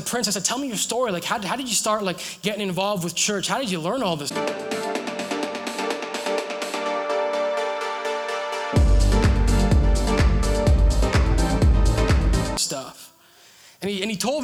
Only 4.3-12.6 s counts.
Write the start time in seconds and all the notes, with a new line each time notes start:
Already playing: A1
4.36 G3 A3 D4 A4 D5, closed hi-hat
4.47 A1 G3 A3 D4 A4 G5, kick, snare, closed hi-hat
4.59 closed hi-hat
4.71 A1 G3 A3 D4 A4 F5, snare, open hi-hat
4.83 closed hi-hat
4.95 G1 A#3 D4 A4 D5, kick, snare, closed hi-hat
5.07 snare, closed hi-hat
5.19 G1, snare, open hi-hat
5.31 G3 A#3 D4 A4 D5, snare, closed hi-hat
5.43 G2 G3 A#3 D4 A4 D5, kick, snare, closed hi-hat
5.55 snare, closed hi-hat
5.67 G1, snare, open hi-hat
5.78 G3 A#3 D4 A4 D5, snare, closed hi-hat
5.90 G1 A#3 D4, kick, snare, closed hi-hat
6.02 snare
6.14 G1, snare, open hi-hat
6.26 G3 A#3 D4 A4 D5, snare, closed hi-hat
6.38 G1 A#3 D4 A4 D5, kick, snare, closed hi-hat
6.50 snare
6.62 G1, snare, open hi-hat
6.74 G3 A#3 D4 A4 D5, snare, closed hi-hat
6.86 G3 A#3 D4 A4 D5
7.09 G3 A#3 D4 A4 D5
7.33 G3 A#3 D4 A4 D5
7.57 G3 A#3 D4 A4 D5
7.81 G3 A#3 D4 A4 D5
8.05 G3 A#3 D4 A4 D5
8.28 G3 A#3 D4 A4 D5
8.52 G3 A#3 D4 A4 D5
8.76 G1 G3 A#3 D4 D5, kick, closed hi-hat, crash, cabasa
8.88 closed hi-hat
9.00 G1, open hi-hat, cabasa
9.12 G3 A#3 D4 A4 D5, closed hi-hat, cabasa
9.24 G2 G3 A#3 D4 A4 G5, kick, clap, closed hi-hat, cabasa
9.36 closed hi-hat
9.48 G1 G3 A#3 D4 A4 F5, open hi-hat, cabasa
9.59 closed hi-hat, cabasa
9.71 G1 G3 A#3 D4 A4 D5, kick, closed hi-hat, cabasa
9.83 G3 A#3 D4 A4 D5
9.95 G1, open hi-hat, cabasa
10.07 G3 A#3 D4 A4 D5, closed hi-hat, cabasa
10.19 G1, kick, clap, closed hi-hat, cabasa
10.43 G1 G3 A#3 D4 A4 D5, open hi-hat, cabasa
10.55 closed hi-hat, cabasa
10.67 A1 G3 C4 D#4 A4 D#5, kick, closed hi-hat, cabasa
10.79 closed hi-hat
10.90 A1, open hi-hat, cabasa
11.02 G3 C4 D#4 A4 D#5, closed hi-hat, cabasa
11.14 A2 G3 C4 D#4 A4 A5, kick, clap, closed hi-hat, cabasa
11.26 closed hi-hat
11.38 A1 G3 C4 D#4 A4 G5, open hi-hat, cabasa
11.50 closed hi-hat, cabasa
11.62 A1 G3 C4 D#4 A4 D#5, kick, closed hi-hat, cabasa
11.74 G3 C4 D#4 A4 D#5
11.86 A1, open hi-hat, cabasa
11.97 G3 C4 D#4 A4 D#5, clap, closed hi-hat, cabasa
12.09 A1 G3 C4, kick, clap, closed hi-hat, cabasa
12.21 closed hi-hat
12.33 A1 G3 C4 D#4 A4 D#5, open hi-hat, cabasa
12.45 closed hi-hat, cabasa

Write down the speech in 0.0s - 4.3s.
Prince, I said, tell me your story. Like, how, how did you start like getting involved with church? How did you learn all this